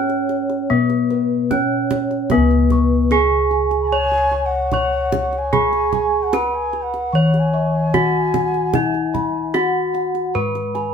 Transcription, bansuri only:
3.81 3.90 B5 medium
3.88 4.47 G#5 loud
4.46 5.40 F#5 loud
5.38 6.24 G#5 loud
6.23 6.56 F#5 medium
6.55 6.84 G#5 medium
6.82 7.41 F#5 medium
7.39 9.52 G#5 loud

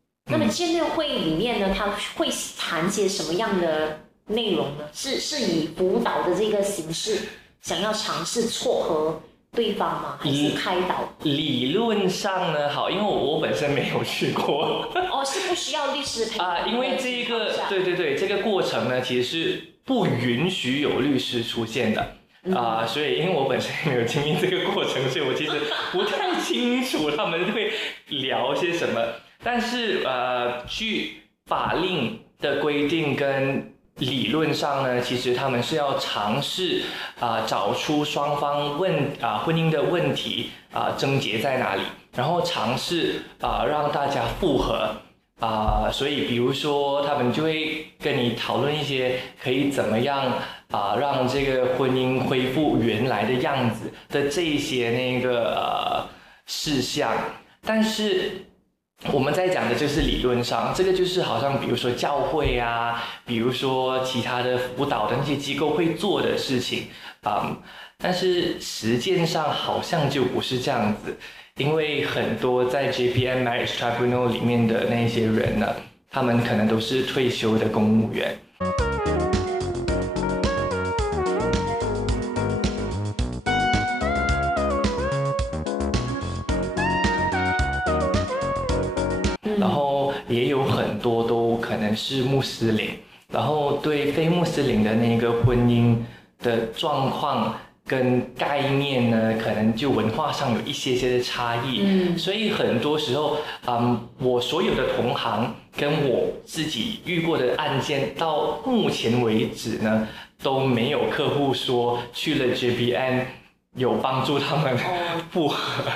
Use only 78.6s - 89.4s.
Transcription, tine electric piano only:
79.05 79.43 F#3 medium
79.05 79.43 C#4 medium
79.05 79.43 D#4 medium
79.05 79.43 G#4 medium
79.88 80.00 F#3 medium
79.88 80.01 C#4 medium
79.88 80.01 D#4 medium
79.88 80.01 A#4 loud
80.15 80.65 F#3 medium
80.15 80.65 C#4 medium
80.15 80.65 D#4 medium
80.15 80.23 A4 medium
80.23 80.69 A#4 loud
81.26 81.63 F#3 medium
81.26 81.63 C#4 medium
81.26 81.63 D#4 medium
81.26 81.63 A#4 medium
81.81 82.25 G#3 medium
81.81 82.25 B3 medium
81.81 82.25 F#4 medium
81.81 82.25 A#4 medium
82.36 82.85 G#3 medium
82.36 82.86 B3 medium
82.36 82.86 F#4 medium
82.36 82.86 A#4 loud
83.46 83.83 G#3 medium
83.46 83.83 B3 medium
83.46 83.83 F#4 medium
83.46 83.84 A#4 medium
84.01 84.45 G#3 medium
84.01 84.45 C#4 medium
84.01 84.45 F4 medium
84.01 84.45 B4 medium
84.56 85.06 G#3 medium
84.56 85.06 C#4 medium
84.56 85.06 F4 medium
84.56 85.06 B4 medium
85.66 86.03 G#3 medium
85.66 86.03 C#4 medium
85.66 86.03 F4 medium
85.66 86.03 B4 medium
85.94 86.45 C#6 medium
86.48 86.61 F#3 medium
86.48 86.61 C#4 medium
86.48 86.61 D#4 medium
86.48 86.61 A#4 medium
86.76 87.26 F#3 medium
86.76 87.26 C#4 medium
86.76 87.26 D#4 medium
86.76 87.26 F4 medium
87.86 88.23 F#3 medium
87.86 88.23 C#4 medium
87.86 88.24 D#4 medium
87.86 88.24 A#4 medium
88.69 88.81 F#3 medium
88.69 88.81 C#4 medium
88.69 88.81 D#4 medium
88.69 88.82 A#4 medium
88.96 89.36 F#3 medium
88.96 89.36 C#4 medium
88.96 89.36 D#4 medium
88.96 89.36 A#4 loud

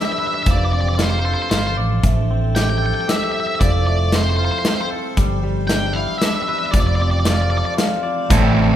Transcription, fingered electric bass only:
0.46 1.34 F1 medium
1.51 1.75 G1 medium
1.77 2.01 A1 medium
2.03 2.91 A1 medium
3.61 4.48 F1 medium
5.17 6.05 G1 medium
6.73 7.61 F1 medium
8.30 8.76 A1 loud

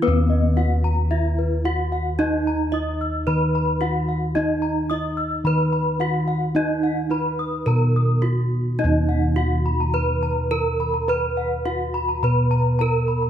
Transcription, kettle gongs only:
0.00 0.53 D#3 medium
0.00 1.61 B4 medium
0.07 3.26 D#2 loud
0.58 0.66 E4 medium
1.65 1.73 E4 soft
2.19 3.78 D#4 medium
2.73 2.81 E4 soft
3.27 4.86 D#3 medium
3.82 3.90 E4 soft
4.36 5.96 D#4 medium
4.91 4.99 E4 medium
5.45 7.07 D#3 medium
5.99 6.07 E4 soft
6.55 8.19 D#4 medium
7.10 7.18 E4 medium
7.66 9.33 B2 medium
8.22 8.30 E4 medium
8.79 10.46 D#4 medium
8.84 12.20 D#2 loud
9.37 9.45 E4 soft
10.51 10.59 E4 soft
11.08 12.75 B4 medium
11.66 11.74 E4 soft
12.23 13.29 B2 medium
12.80 12.88 E4 soft

